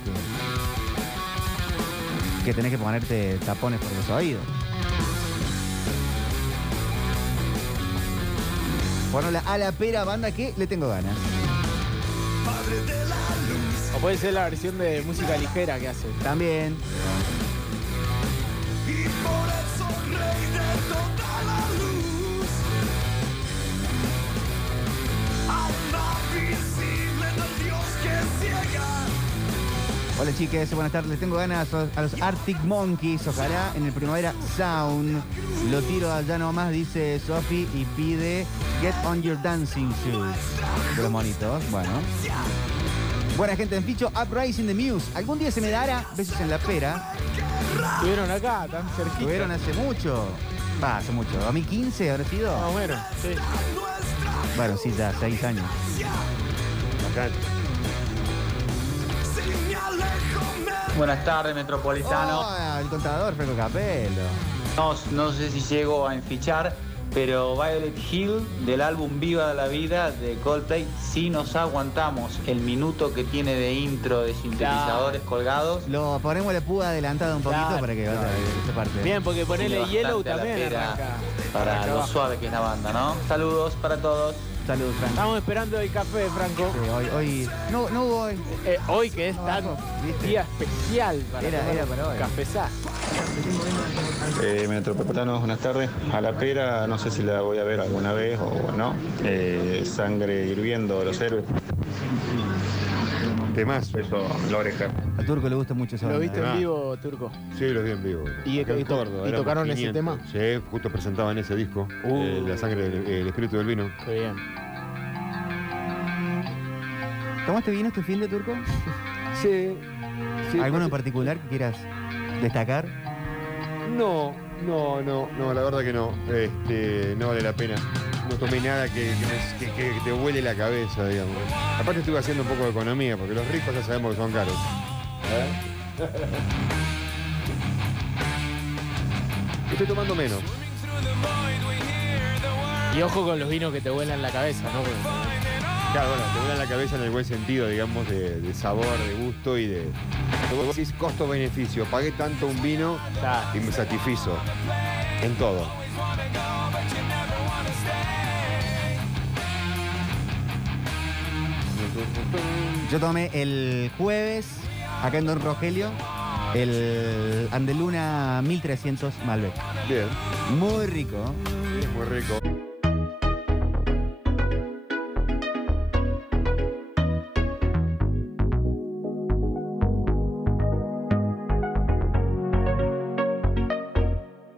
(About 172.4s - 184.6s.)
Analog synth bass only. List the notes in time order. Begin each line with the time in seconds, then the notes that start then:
Already playing: E1
172.83 E2
173.22 E1
173.48 E1
173.61 E1
173.74 D#1
173.87 E1
174.26 E1
174.38 F#1
175.16 E1
175.68 D#1
175.94 E1
176.32 E1
176.45 E1
176.97 E2
177.36 E1
177.62 E1
177.74 E2
178.00 G#1
178.39 G#1
178.52 B1
179.29 G#1
179.81 G1
180.07 G#1
180.46 G#1
180.59 G#1
181.11 G#2
181.49 G#1
181.75 G#1
181.88 E1
182.01 F1
182.14 F#1
182.53 F#1
182.66 G#1
183.43 F#1
183.95 F1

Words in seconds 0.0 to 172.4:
que. que tenés que ponerte tapones por los oídos. Bueno, a la pera banda que le tengo ganas. O puede ser la versión de música ligera que hace. También. Hola chicas, buenas tardes. Les tengo ganas a, los Arctic Monkeys. Ojalá en el Primavera Sound. Lo tiro allá nomás, dice Sophie, y pide Get on your dancing shoes. Los monitos, bueno. Buena gente en Ficho, Uprising the Muse. Algún día se me dará besos en la pera. Estuvieron acá, tan cerquita. Estuvieron hace mucho. Va, hace mucho. ¿2015 habrá sido? Más o menos, sí. Bueno, sí, ya, seis años. Bacán. Buenas tardes, Metropolitano. Oh, el contador, Franco Capello. No, no sé si llego a enfichar, pero Violet Hill del álbum Viva la Vida de Coldplay, sí nos aguantamos el minuto que tiene de intro de sintetizadores colgados. Lo ponemos la púa adelantada un poquito Claro. para que vaya esa parte. Bien, porque ponele Tiene Yellow a también. Para Arranca lo suave que es la banda, ¿no? Saludos para todos. Saludos, Franco. Estamos esperando el café, Franco. Sí, hoy, hoy. No, no hubo hoy. Eh, hoy que es tan ¿viste? día especial para Era- era para hoy. Cafezá. Eh, Metropolitanos, buenas tardes. A la pera, no sé si la voy a ver alguna vez o no. Eh, sangre hirviendo, los héroes. Temas. Eso, la oreja. Al turco le gusta mucho esa ¿Lo banda. viste en Ah. vivo, Turco? Sí, los vi en vivo. ¿Y- Acá en y to- Córdoba, y tocaron ese tema? Sí, justo presentaban ese disco. Uh. eh, la sangre, del el espíritu del vino. Qué bien. ¿Tomaste vino este fin de turco? Sí. sí ¿Alguno en particular que quieras destacar? No, no, no, no, la verdad que no. Este, no vale la pena. No tomé nada que, que me- que- que te huele la cabeza, digamos. Aparte estuve haciendo un poco de economía, porque los ricos ya sabemos que son caros. ¿Eh? Estoy tomando menos. Y ojo con los vinos que te vuelan la cabeza, ¿no? Porque- Claro, bueno, te vuela la cabeza en el buen sentido, digamos, de, de sabor, de gusto y de. Vos decís costo-beneficio. Pagué tanto un vino y me satisfizo. En todo. Yo tomé el jueves, acá en Don Rogelio, el Andeluna 1300 Malbec. Bien. Muy rico. Es muy rico.